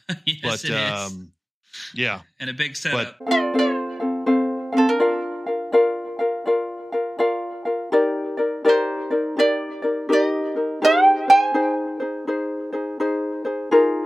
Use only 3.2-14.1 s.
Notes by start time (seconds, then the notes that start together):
Already playing: F5
3.27 C4 A4 F5
3.31 F4 D5
3.54 C4 A4 C5 F5
3.59 F4 C#5
3.76 C5
4.00 C4 A4 F5
4.26 C4 A4 C5 F5
4.72 C4 A4 F5
4.77 C4 A4
4.89 D4 A#4
5.00 F4 A#4 D5 F5
5.46 F4 A#4 F5
5.72 F4 A#4 D5 F5
6.19 F4 A#4 F5
6.46 F4 A#4 D5 F5
6.92 F4 A#4 F5
7.19 F4 A#4 D5 F5
7.65 F4 A#4 F5
7.92 D#4 G4 A#4 D5
8.37 D#4 A#4 D5
8.65 D#4 G4 A#4 D5
8.69 C5
9.11 D#4 A#4 D5
9.37 D#4 G4 A#4 D5
9.82 D#4 A#4 D5
10.09 D#4 G4 A#4
10.13 D5
10.24 D#5
10.56 D#4 A#4
10.82 D#4 G4 G#4 C5 G5
11.28 D#4 G#4 C5 G#5
11.54 D#4 G#4 C5
12.00 D#4 G#4 C5
12.27 D#4 G#4 C5
12.73 D#4 G#4 C5
13.00 D#4 G#4 C5
13.45 D#4 G#4 C5
13.71 D#4 F4 G#4 A#4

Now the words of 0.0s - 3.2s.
yes, but it is. um yeah and a big setup.